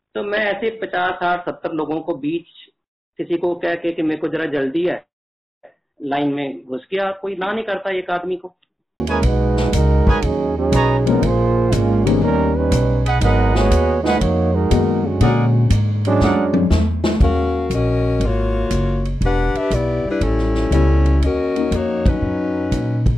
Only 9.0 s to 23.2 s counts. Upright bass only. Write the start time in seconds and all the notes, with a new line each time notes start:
Already playing: D#2
9.22 B1
9.72 C#2
10.22 D#2
10.72 B1
11.22 A#1
11.72 G#1
12.21 D#2
12.71 B1
13.21 G#1
13.71 D#2
14.21 F2
14.71 F#2
15.20 A#2
15.70 G#2
16.20 F#2
16.70 E2
17.20 D#2
17.70 A#1
18.20 G#1
18.70 F#1
19.21 E1
19.54 muted upright bass stroke
19.70 B1
20.05 muted upright bass stroke
20.21 A1
20.71 C#2
21.21 D#2
21.71 F2
22.21 F#2
22.71 A#2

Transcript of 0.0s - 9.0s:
तो मैं ऐसे पचास, साठ, सत्तर लोगों को बीच किसी को कह के कि मेरे को जरा जल्दी है, लाइन में घुस गया। कोई ना नहीं करता एक आदमी को।